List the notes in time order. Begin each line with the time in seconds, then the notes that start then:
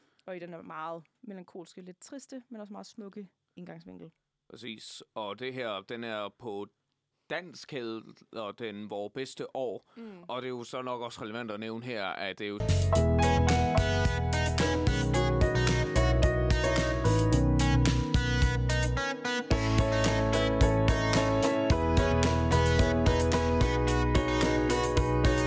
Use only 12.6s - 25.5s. Already playing: E3 A3 C#4 E4 G#4 A4 C#5 D#5 E5
12.68 F#1, snare, open hi-hat
12.82 closed hi-hat
12.92 E1 E3 G#3 B3 E5, closed hi-hat
12.97 G#4
13.18 G#5, closed hi-hat
13.23 C#4 B4
13.37 E1
13.47 F#5, snare, clap, closed hi-hat
13.51 B4
13.75 F#1 B3 G#4 E5, kick, closed hi-hat
14.05 E1, kick, closed hi-hat
14.33 D#4, closed hi-hat
14.46 closed hi-hat
14.59 C#4 D#4 B4, snare, clap, closed hi-hat
14.87 B1 D#3 G#3 B3 C#4, kick, open hi-hat
15.01 closed hi-hat
15.14 F#4 G#4 C#5, closed hi-hat
15.41 F#4 D#5, kick, closed hi-hat
15.54 B1 D#4
15.68 snare, clap, closed hi-hat
15.95 B1 E4 F#4 C#5, closed hi-hat
16.22 B1 F#4 D#5, kick, closed hi-hat
16.50 D#4, kick, closed hi-hat
16.64 E4 C#5, closed hi-hat
16.77 snare, clap, closed hi-hat
17.04 A1 D#4 B4, open hi-hat
17.19 closed hi-hat
17.31 B1 D#3 B3 C#4, closed hi-hat
17.59 C#4, closed hi-hat
17.73 B1
17.86 snare, clap, closed hi-hat
18.14 B1 B3, kick, closed hi-hat
18.42 B1, kick, closed hi-hat
18.69 D#4, closed hi-hat
18.83 closed hi-hat
18.97 C#4
19.25 B3
19.50 A1 A2 C#4 E4 A4 C#5, kick, crash
19.78 C#4 E4 A4 C#5, kick, closed hi-hat
19.92 D#4
20.05 C#4 E4 A4 C#5, snare, clap, closed hi-hat
20.33 C#4 E4 A4 B4, closed hi-hat
20.61 A1 C#4 E4 A4 C#5, kick, closed hi-hat
20.88 C#4 D#4 E4 A4 C#5, kick, closed hi-hat
21.14 C#4 E4 A4 C#5, snare, clap, closed hi-hat
21.42 C#4 E4 A4 E5, snare, closed hi-hat
21.70 E1 E3 B3 E4 G#4 B4, kick, closed hi-hat
21.97 B3 C#4 E4 G#4 C#5, kick, closed hi-hat
22.11 E1
22.24 B3 E4 G#4 B4, snare, clap, closed hi-hat
22.51 E1 B3 E4 G#4 B4, closed hi-hat
22.66 closed hi-hat
22.78 B3 E4 G#4 C#5, kick, closed hi-hat
23.06 E1 B3 D#4 E4 G#4 B4, kick, closed hi-hat
23.20 closed hi-hat
23.32 B3 C#4 E4 G#4 B4, snare, clap, closed hi-hat
23.60 B1 B2 B3 D#4 F#4 G#4 B4, kick, snare, closed hi-hat
23.88 F#4, closed hi-hat
24.15 D#4 F#4 G#4 C#5, kick, closed hi-hat
24.28 D#4
24.42 D#4 F#4 G#4 B4, snare, clap, closed hi-hat
24.69 D#4 F#4 G#4 B4, closed hi-hat
24.83 closed hi-hat
24.96 B1 D#4 F#4 G#4 B4, kick, closed hi-hat
25.24 D#4 F#4 G#4 C#5, kick, closed hi-hat
25.38 closed hi-hat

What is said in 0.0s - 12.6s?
Og i den er meget melankolske, lidt triste, men også meget smukke indgangsvinkel. Præcis. Og det her, den er på dansk og den vores bedste år. Mm. Og det er jo så nok også relevant at nævne her, at det er jo